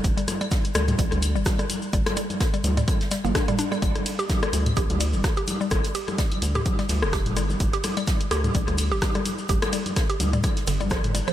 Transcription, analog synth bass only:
X:1
M:4/4
L:1/16
Q:"Swing 16ths" 1/4=127
K:Gm
V:1 name="Analog synth bass" clef=bass
G,,, z4 z D,, z B,,, D,,2 G,,, z4 | G,,, z4 z D,, z4 G,,, z4 | G,,, z4 z D,, z B,,, D,,2 G,,, z4 | G,,, z4 z D,, z3 D,, F,,,3 G,,, z |
G,,, z4 z D,, z B,,, D,,2 G,,, z4 | G,,, z4 z D,, z3 G,,,4- G,,, z |]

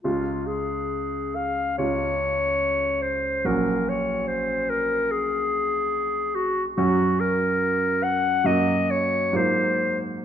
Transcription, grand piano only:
X:1
M:4/4
L:1/8
Q:1/4=72
K:Db
V:1 name="Grand piano"
[D,,A,DF]4 [D,,A,DF]4 | [B,,,G,DG]8 | [G,,G,DG]4 [G,,G,B,G]2 [A,,G,B,F]2 |]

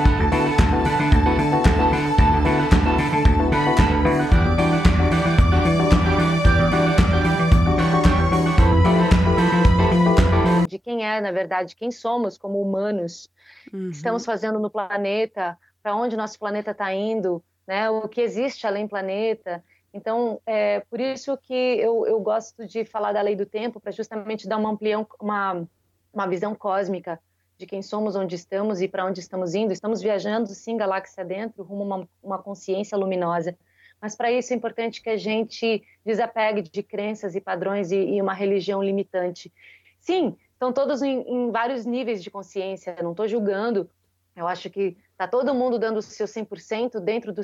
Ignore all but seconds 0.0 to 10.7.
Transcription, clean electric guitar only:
X:1
M:4/4
L:1/16
Q:1/4=113
K:Edor
V:1 name="Clean electric guitar"
[ABf] z [ABa] [ABf] z2 [ABf] [ABf] z [ABf] z3 [ABa] [ABf] z | [ABa] z [ABf] [ABf] z [ABa] [ABa] z3 [ABf] z [ABa] z2 [ABf] | [Gdf] z [Gdg] [Gdf] z2 [Gdf] [Gdf] z [Gdf] z3 [Gdg] [Gdf] z | [Gdg] z [Gdf] [Gdf] z [Gdg] [Gdg] z3 [Gdf] z [Gdg] z2 [Gdf] |
[EA=c] z [EAd] [EAc] z2 [EAc] [EAc] z [EAc] z3 [EAd] [EAc] z |]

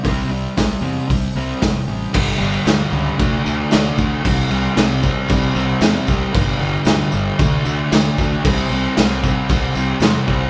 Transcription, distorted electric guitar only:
X:1
M:4/4
L:1/8
Q:1/4=114
K:Clyd
V:1 name="Distorted electric guitar" clef=bass
[C,G,C] [C,G,] [C,G,] [C,G,C] [C,G,] [C,G,C] [C,G,] [C,G,] | [G,,D,G,] [G,,D,G,] [G,,D,G,] [G,,D,G,] [D,A,D] [D,A,D] [D,A,D] [D,A,D] | [C,G,C] [C,G,C] [C,G,C] [C,G,C] [C,G,C] [C,G,C] [C,G,C] [C,G,C] | [G,,D,G,] [G,,D,G,] [G,,D,G,] [G,,D,G,] [D,A,D] [D,A,D] [D,A,D] [D,A,D] |
[C,G,C] [C,G,C] [C,G,C] [C,G,C] [C,G,C] [C,G,C] [C,G,C] [C,G,C] |]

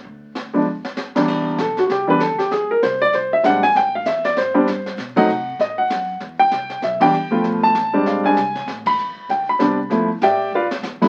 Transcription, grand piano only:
X:1
M:4/4
L:1/8
Q:"Swing" 1/4=195
K:G
V:1 name="Grand piano"
z8 | [K:C] z2 A ^F [FG] B A G | ^G _B ^B d B e ^f ^g | g f e d c4 |
z ^f3 ^d f3 | z g3 e g3 | z a3 f _a3 | z b3 g b3 |
z2 [Gdeg]2 [FBdf] z3 |]
V:2 name="Grand piano"
z3 [=F,_A,B,D] z3 [C,,E,G,B,D]- | [K:C] [C,,E,G,B,D]2 z3 [E,G,B,D] z2 | z6 [G,^G,^B,D] z | z4 z [G,B,CD] z2 |
z [^F,A,C^D] z6 | z4 z [E,G,B,D] z [F,A,B,F]- | [F,A,B,F]2 z [G,_A,CD]2 [G,A,CD] z2 | z6 [G,B,CD] z |
[F,A,B,E] z6 [G,,^F,A,B,E] |]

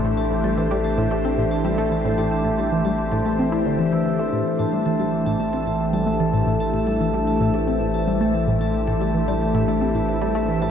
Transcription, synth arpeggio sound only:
X:1
M:4/4
L:1/16
Q:1/4=112
K:Am
V:1 name="Synth arpeggio sound" clef=bass
A,, z A,, G, E, G, z A,, A, C A,, z G, A, E, A,, | A,, z A,, G, E, G, z A,, A, C E D, E, E, E, A, | A,, z A,, G, E, G, z A,, A, C A,, z G, A, E, A,, | A,, z A,, G, E, G, z A,, A, C A,, z G, A, E, A,, |
A,, z A,, G, E, G, z A,, A, C A,, z G, A, E, A,, |]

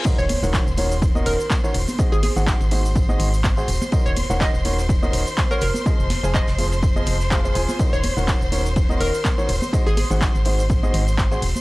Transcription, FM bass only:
X:1
M:4/4
L:1/16
Q:"Swing 16ths" 1/4=124
K:Ebdor
V:1 name="FM bass" clef=bass
z E,,, z E,,, z E,,,4- E,,, E,,, z3 E,,, z | z A,,, z A,,, z A,,,4- A,,, A,,,4 E,,, z | z E,,, z E,,, z E,,,4- E,,, E,,, z3 F,,, z | z F,,, z F,,, z F,,,4- F,,, F,,,4 E,,, z |
z E,,, z E,,, z E,,,4- E,,, E,,, z3 E,,, z | z A,,, z A,,, z A,,,4- A,,, A,,,4 E,,, z |]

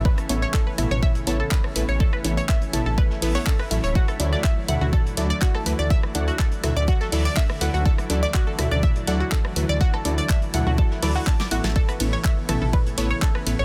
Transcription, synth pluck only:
X:1
M:4/4
L:1/16
Q:1/4=123
K:Dlyd
V:1 name="Synth pluck"
z2 [B,EAc]4 [B,EAe]4 [B,EAc] z3 [B,EAB] z | z2 [B,EAc]4 [B,EAe]4 [B,EAB] [B,EAf]3 [F,EAe]2- | [F,EAe]2 [F,EAd]4 [F,EAe]4 [F,EAd] z3 [F,EAB] z | z2 [F,EAd]4 [F,EAe]4 [F,EAd] z3 [F,EAB] z |
z2 [F,EAd]4 [F,EAe]4 [F,EAd] z3 [F,EAB] z | z2 [F,EAd]4 [F,EAe]4 [F,EAB] [F,EAf]3 [B,EAe]2- | [B,EAe]2 [B,EAc]4 [B,EAe]4 [B,EAc] z3 [B,EAB] z |]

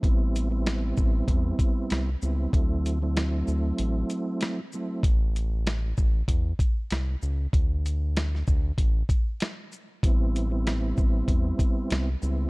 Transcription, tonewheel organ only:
X:1
M:4/4
L:1/16
Q:"Swing 16ths" 1/4=96
K:Ador
V:1 name="Tonewheel organ"
[G,B,CE]3 [G,B,CE]8- [G,B,CE]2 z [G,B,CE]2 | [F,A,CE]3 [F,A,CE]8- [F,A,CE]2 z [F,A,CE]2 | z16 | z16 |
[G,B,CE]3 [G,B,CE]8- [G,B,CE]2 z [G,B,CE]2 |]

